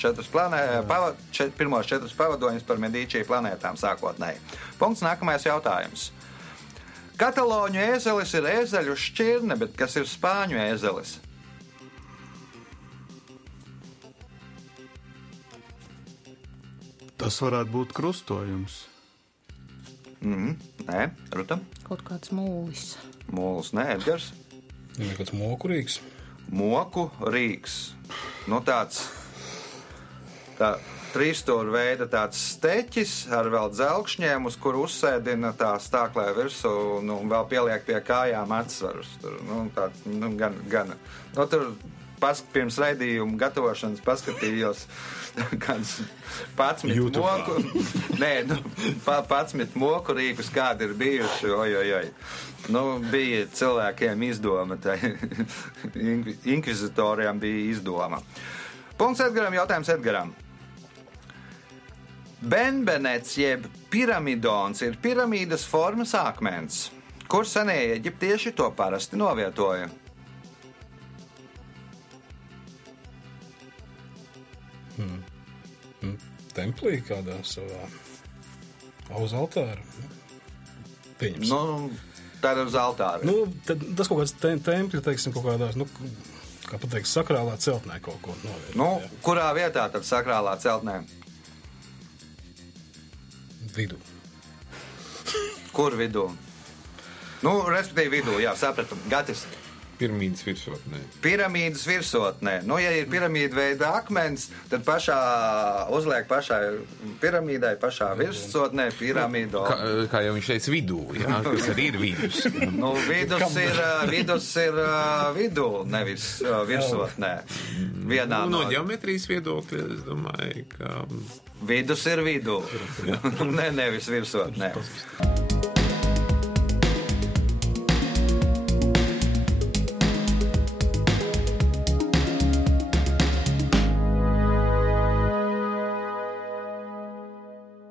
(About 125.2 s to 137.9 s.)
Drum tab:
HH |xxxxxxxxxxxxxxxx|xxxxxxxxxxxxxxxx|xxxxxxxxxxxxxxxx|xxxxxxxxxxxxxxxx|
SD |----o-------o---|----o-------o---|----o-------o---|----o-----o-o---|
BD |o-------o-o---o-|o-------o-------|o-------o-o---o-|o-------o-------|

HH |----------------|----------------|
SD |o---------------|----------------|
BD |----------------|----------------|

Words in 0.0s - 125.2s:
četras, planē, pava, čet, pirmos četrus pavadoņus par Medīčī planētām sākotnēji. Punkts nākamais jautājums. Kataloņu ēzelis ir ēzeļu šķirne, bet kas ir spāņu ēzelis? Tas varētu būt krustojums. Mm, nē, Ruta. Kaut kāds mūlis. Mūlis, nē, Edgars. Ir kāds mokurīgs. Moku rīks. Nu, tāds tā, trīsstūra veida tāds steķis ar vēl dzelkšņiem, uz kuru uzsēdina tā stāklē virsū, nu, un vēl pieliek pie kājām atsvarus. Tur, nu, tāds, nu, gan, gan. Nu, tur pas, pirms raidījuma gatavošanas paskatījos, kāds pats moku, nē, nu, pa, pats moku rīkus, kādi ir bijuši. Oj, oj, oj. Nu, bija cilvēkiem izdoma, tai inkvi- inkvizitoriem bija izdoma. Punkts Edgaram, jautājums Edgaram. Benbenets jeb piramidons ir piramīdas formas akmens, kur senie eģiptieši to parasti novietoja. Templī kādā savā uz altāra. Nu, tā ir uz altāra. Nu, tas kaut kāds te, templis, teiksim, kaut kādās, nu, kā pateikt, sakrālā celtnē kaut ko novietot. Nu, kurā vietā tad sakrālā celtnē? Vidū. Kur vidū? Nu, respektīvi, vidū, jā, sapratu. Gatis. Piramīdas virsotnē. Piramīdas virsotnē. Nu, ja ir piramīda veida akmens, tad pašā uzliek pašai piramīdai, pašā virsotnē piramīdu. Kā, kā jau viņš teica, vidū, jā, kas arī ir vidus. Nu, vidus ir, vidus ir vidū, nevis virsotnē. Vienā Nu, no no ģeometrijas viedokļa, es domāju, ka vidus ir vidū. ne, nevis virsotnē.